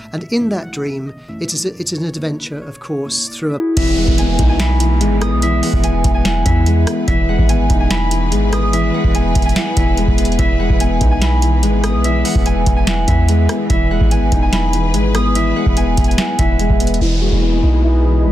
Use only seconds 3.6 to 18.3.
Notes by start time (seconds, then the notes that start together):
Already playing: E4 F#4 G#4
3.77 E1 E3 B3 G#4 B4 E5, kick, closed hi-hat, crash, downlifter
3.97 G#3 F#5
4.08 E1, kick
4.18 B3 G#5, closed hi-hat
4.39 B1 D#4, kick, closed hi-hat
4.49 G#5
4.59 E4 B5, snare, closed hi-hat
4.80 E3, closed hi-hat
5.01 G#1 G#3, closed hi-hat
5.21 B3 D#6, cross-stick, closed hi-hat
5.32 B1
5.42 E3 E5, closed hi-hat
5.63 G#3 F#5, open hi-hat
5.73 E1, kick
5.83 B3 G#5, closed hi-hat
6.04 E1, kick, closed hi-hat
6.14 G#5
6.25 E4 F#5, snare, closed hi-hat
6.45 E2 E3 E5, kick, closed hi-hat
6.66 G#3, closed hi-hat
6.87 B3, cross-stick, closed hi-hat
7.08 E1 E3 B3 E5, kick, closed hi-hat
7.29 G#3 F#5
7.39 G#1, kick
7.49 B3 G#5, closed hi-hat
7.70 E1 D#4, kick, closed hi-hat
7.80 G#5
7.90 E4 B5, snare, closed hi-hat
8.11 E3, closed hi-hat
8.32 G#1 G#3, closed hi-hat
8.53 B3 D#6, cross-stick, closed hi-hat
8.73 E3 E5, closed hi-hat
8.94 G#3 F#5
9.04 E1, kick
9.15 B3 G#5, closed hi-hat
9.35 E1, kick, closed hi-hat
9.42 G#5, closed hi-hat
9.49 closed hi-hat
9.56 E4 F#5, snare, closed hi-hat
9.77 E1 E3 E5, kick, closed hi-hat
9.97 G#3, closed hi-hat
10.08 E1, kick
10.18 B3, closed hi-hat
10.25 closed hi-hat
10.32 closed hi-hat
10.39 E1 E3 E5, kick, closed hi-hat
10.60 G#3 F#5
10.70 E1, kick
10.80 B3 G#5, closed hi-hat
11.01 B1 D#4, kick, closed hi-hat
11.11 G#5
11.21 E4 B5, snare, closed hi-hat
11.42 E3, closed hi-hat
11.63 G#1 G#3, closed hi-hat
11.83 B3 D#6, cross-stick, closed hi-hat
11.94 B1
12.04 E3 E5, closed hi-hat
12.25 G#3 F#5, open hi-hat
12.35 E1, kick
12.46 B3 G#5, closed hi-hat
12.66 E1, kick, closed hi-hat
12.76 G#5
12.87 E4 F#5, snare, closed hi-hat
13.08 E2 E3 E5, kick, closed hi-hat
13.29 G#3, closed hi-hat
13.49 B3, cross-stick, closed hi-hat
13.70 E1 E3 G#4 B4 E5, kick, closed hi-hat
13.91 G#3 F#5
14.01 G#1, kick
14.11 B3 G#5, closed hi-hat
14.32 E1 D#4, kick, closed hi-hat
14.42 G#5
14.52 E4 B5, snare, closed hi-hat
14.73 E3, closed hi-hat
14.94 G#1 G#3, closed hi-hat
15.15 B3 D#6, cross-stick, closed hi-hat
15.35 E3 E5, closed hi-hat
15.56 G#3 F#5
15.66 E1, kick
15.77 B3 G#5, closed hi-hat
15.97 E1, kick, closed hi-hat
16.04 G#5, closed hi-hat
16.11 closed hi-hat
16.18 E4 F#5, snare, closed hi-hat
16.39 E1 E3 E5, kick, closed hi-hat
16.59 G#3, closed hi-hat
16.70 E1, kick
16.80 B3, closed hi-hat
16.87 closed hi-hat
16.94 closed hi-hat
17.01 E1 E3 E4 G#4 D#5 G#5 B5, downlifter
17.21 G#3 F#4
17.32 E1
17.42 B3 G#4
17.63 B1 D#4
17.73 G#4
17.83 E4 B4
18.05 E3
18.25 G#1 G#3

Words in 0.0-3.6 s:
And in that dream, it is, a, it is an adventure, of course, through a